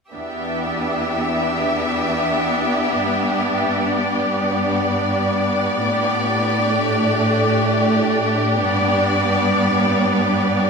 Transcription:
0.14 E2 B3 D4 G4 E5
3.00 G2
3.94 D5
5.82 A2 D4 G4
6.75 A3
8.60 G2 B3 D5

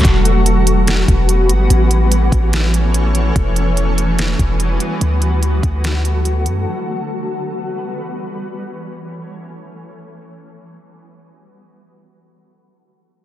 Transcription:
0.05 E1 E3 G3 B3 F#4 B4, kick, closed hi-hat
0.25 closed hi-hat
0.46 closed hi-hat
0.67 closed hi-hat
0.87 snare, closed hi-hat
1.08 E1, kick, closed hi-hat
1.29 closed hi-hat
1.49 G1, closed hi-hat
1.70 A1 A3 C#4 A4 C#5, closed hi-hat
1.91 closed hi-hat
2.12 closed hi-hat
2.32 A1, kick, closed hi-hat
2.53 snare, closed hi-hat
2.74 closed hi-hat
2.94 closed hi-hat
3.15 closed hi-hat
3.36 E1 E3 G3 B3 F#4 B4, kick, closed hi-hat
3.56 closed hi-hat
3.77 closed hi-hat
3.98 closed hi-hat
4.19 snare, closed hi-hat
4.39 E1, kick, closed hi-hat
4.60 closed hi-hat
4.80 closed hi-hat
5.01 D2 D3 F#3 A3 A4, closed hi-hat
5.22 closed hi-hat
5.43 closed hi-hat
5.63 D2, kick, closed hi-hat
5.84 snare, closed hi-hat
6.05 closed hi-hat
6.25 closed hi-hat
6.46 F#2, closed hi-hat
6.67 E3 G3 B3 B4
8.33 A3 C#4 A4 C#5
9.98 G3 B3 F#4 B4
11.63 D3 F#3 A3 A4

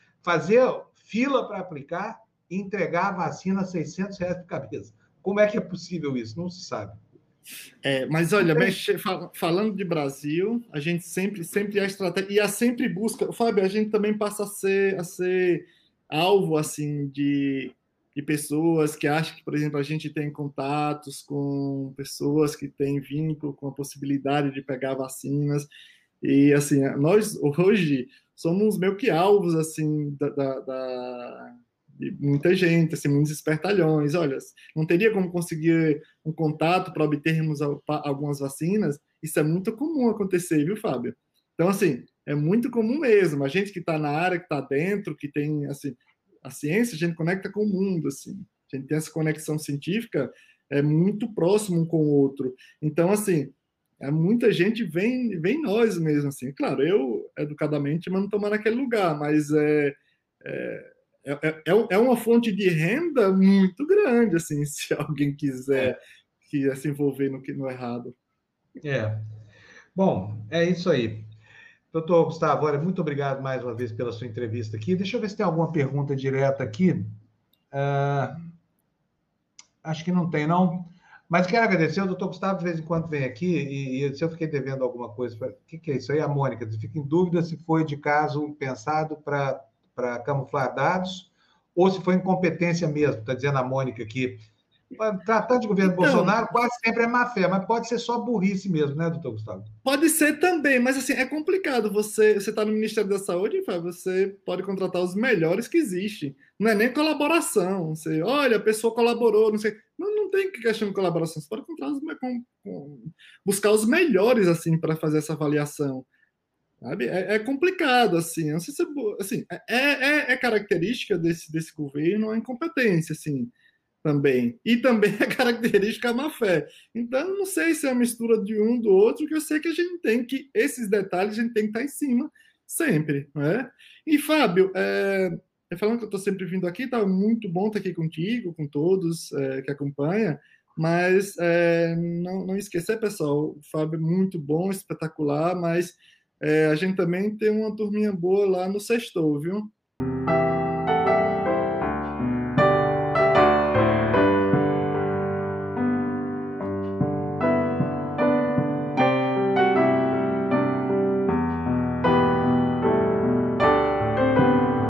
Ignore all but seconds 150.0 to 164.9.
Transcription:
Already playing: E2 C3
150.27 E3 G4 E5
150.87 A4 F#5
151.05 G3 G4 E5
151.46 E4 C5
151.81 D2
152.19 B2
152.57 D3 G4 D5
153.15 G4 E5
153.35 D2 F#4 D5
153.74 A2 E4 C5
154.14 G2 D4 B4
154.53 D3
154.94 G3
155.77 B3
156.60 G2
157.00 D3
157.40 B3 E4 B4 E5
157.80 D3
158.18 B3 D4 B4 D5
158.58 D3
158.97 C3 G4 C5 D5 G5
159.36 G3
159.56 F#4 F#5
159.75 C3 E4 G4 E5
160.13 G3
160.51 C3 D4 G4 D5
160.89 G3
161.28 E2
161.66 B2
162.04 E3 B3 G4 B4
162.43 B2
162.82 G3 A3 E4 A4
163.23 B2
163.60 D2 D4 G4 A4 D5
164.00 A2
164.17 C4 C5
164.36 D3 B3 G4 B4
164.77 A2

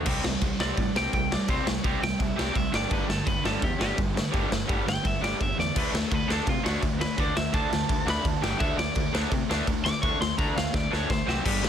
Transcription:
0.06 C2 C3 G3 C4, kick, crash
0.24 C2 C3 G3, snare
0.41 C2 C3 G3, kick, crash
0.60 C2 C3 G3 C4 D5, snare
0.77 A2 C3 G3, kick, crash
0.95 C2 C3 G3 C4 G5, snare
1.13 C2 C3 G3 G5, kick, crash
1.31 C3 G3 D5, snare
1.48 C2 C3 G3 C4 C5, kick, crash
1.66 C2 C3 G3, snare
1.84 C2 C3 G3 C4, kick, crash
2.01 C2 C3 G3 G5, snare
2.19 C2 C3 G3 E5, kick, crash
2.36 C2 C3 G3 C4 D5, snare
2.54 C2 C3 G3 E5, kick, crash
2.72 G1 G2 D3 G3 D5, snare
2.90 G1 G2 D3 G3 B4, kick, crash
3.08 G1 G2 D3 A4, snare
3.26 G1 G2 D3 B4, kick, crash
3.44 G1 G2 D3 G3 A4, snare
3.61 E2 G2 D3 G4, kick, crash
3.78 G1 G2 D3 G3 G4, snare
3.96 G1 G2 D3, kick, crash
4.15 G2 D3, snare
4.32 G1 G2 D3 G3, kick, crash
4.50 G1 G2 D3, snare
4.67 G1 G2 D3 G3, kick, crash
4.86 G1 G2 D3 G5, snare
5.03 G1 G2 D3 E5, kick, crash
5.21 G1 G2 D3 G3 D5, snare
5.39 G1 G2 D3 E5, kick, crash
5.58 E2 G2 D3 D5, snare
5.75 D2 D3 A3 D4 B4, kick, crash
5.93 D2 D3 A3 A4, snare
6.11 D2 D3 A3 B4, kick, crash
6.28 D2 D3 A3 D4, snare
6.33 A4
6.46 C3 D3 A3 F4, kick, crash
6.64 D2 D3 A3 D4 F#4, snare
6.82 D2 D3 A3, kick, crash
6.99 D3 A3 B4, snare
7.17 D2 D3 A3 D4 D5, kick, crash
7.35 D2 D3 A3 E5, snare
7.53 D2 D3 A3 D4 A5, kick, crash
7.70 D2 D3 A3, snare
7.89 D2 D3 A3, kick, crash
8.06 D2 D3 A3 D4, snare
8.10 B5
8.24 D2 D3 A3 A5, kick, crash
8.41 G1 G2 D3 G3 G5, snare
8.59 D2 D3 A3 D4 E5, kick, crash
8.77 D2 D3 A3 D5, snare
8.95 D2 D3 A3, kick, crash
9.13 D2 D3 A3 D4, snare
9.31 C3 D3 A3, kick, crash
9.49 D2 D3 A3 D4, snare
9.67 D2 D3 A3, kick, crash
9.85 D3 A3 D6, snare
10.02 D2 D3 A3 D4 C#6, kick, crash
10.20 D2 D3 A3 C6, snare
10.38 D2 D3 A3 D4 A#5, kick, crash
10.55 D2 D3 A3 F5, snare
10.73 D2 D3 A3 D5, kick, snare
10.91 D2 D3 A3 D4 C#5, snare
11.09 D2 D3 A3 C5, kick, snare
11.27 C2 C3 F#3 G3 C4 F#4 C5, snare
11.44 G1 G2 D3 G3 G4, kick, crash
11.62 G1 G2 D3 G3, snare

